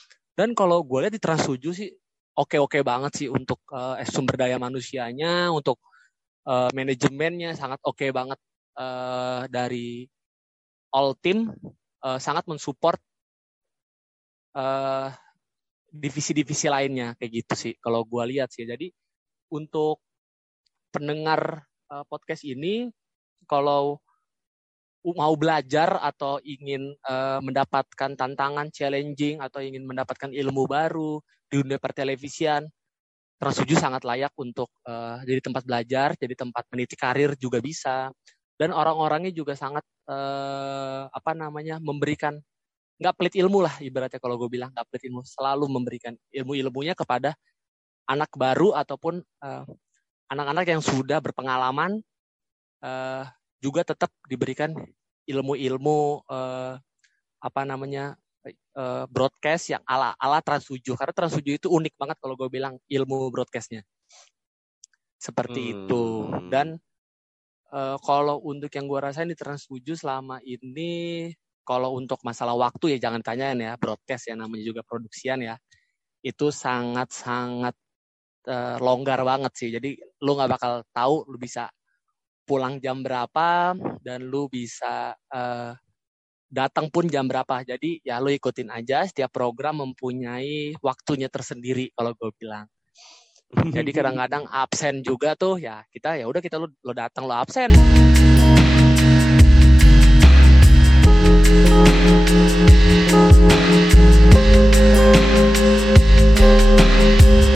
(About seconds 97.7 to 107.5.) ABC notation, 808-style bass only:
X:1
M:4/4
L:1/8
Q:1/4=73
K:Fm
V:1 name="808-style bass" clef=bass
C,,4 C,, G,,, C,,2 | F,,,6- F,,, A,,,- | A,,,4 A,,, E,,,2 C,, |]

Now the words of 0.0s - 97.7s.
Dan kalau gue lihat di Trans 7 sih oke-oke banget sih untuk eh, sumber daya manusianya, untuk eh, manajemennya sangat oke banget eh, dari all team eh, sangat mensupport eh, divisi-divisi lainnya kayak gitu sih kalau gue lihat sih. Jadi untuk pendengar eh, podcast ini kalau mau belajar atau ingin eh, mendapatkan tantangan challenging atau ingin mendapatkan ilmu baru di dunia pertelevisian Trans 7 sangat layak untuk eh, jadi tempat belajar, jadi tempat meniti karir juga bisa. Dan orang-orangnya juga sangat eh, apa namanya memberikan nggak pelit ilmu lah ibaratnya kalau gue bilang nggak pelit ilmu selalu memberikan ilmu-ilmunya kepada anak baru ataupun eh, anak-anak yang sudah berpengalaman eh, juga tetap diberikan ilmu-ilmu eh, apa namanya eh, broadcast yang ala ala Trans 7 karena Trans 7 itu unik banget kalau gue bilang ilmu broadcastnya. Seperti Hmm. itu. Dan eh, kalau untuk yang gue rasain di Trans 7 selama ini kalau untuk masalah waktu ya jangan tanyain ya broadcast ya namanya juga produksian ya itu sangat sangat eh, longgar banget sih. Jadi lu nggak bakal tahu lu bisa pulang jam berapa dan lu bisa eh, datang pun jam berapa. Jadi ya lu ikutin aja setiap program mempunyai waktunya tersendiri kalau gue bilang. Jadi kadang-kadang absen juga tuh ya kita ya udah kita lu lo datang lo absen,